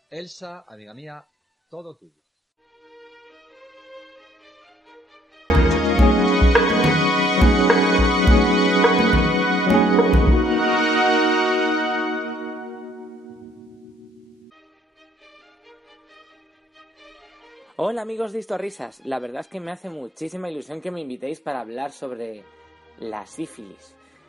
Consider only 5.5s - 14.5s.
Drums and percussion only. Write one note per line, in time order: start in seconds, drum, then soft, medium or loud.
5.55 kick loud
5.55 low conga medium
5.71 cabasa medium
5.85 cabasa soft
5.98 kick loud
5.98 high conga medium
5.98 cabasa soft
6.28 cabasa medium
6.42 kick loud
6.42 cabasa soft
6.55 cross-stick medium
6.55 cabasa soft
6.70 high conga medium
6.84 low conga medium
6.84 cabasa medium
6.99 cabasa soft
7.13 cabasa soft
7.41 kick loud
7.41 high conga medium
7.41 cabasa medium
7.57 cabasa soft
7.70 cross-stick medium
7.99 kick medium
7.99 cabasa medium
8.27 kick loud
8.27 high conga medium
8.84 cross-stick medium
8.99 high conga medium
9.13 kick medium
9.13 low conga medium
9.70 high conga medium
9.99 cross-stick medium
10.13 kick medium
10.13 low conga medium
10.27 kick loud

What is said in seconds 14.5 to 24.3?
Hola amigos de Risas, la verdad es que me hace muchísima ilusión que me invitéis para hablar sobre la sífilis,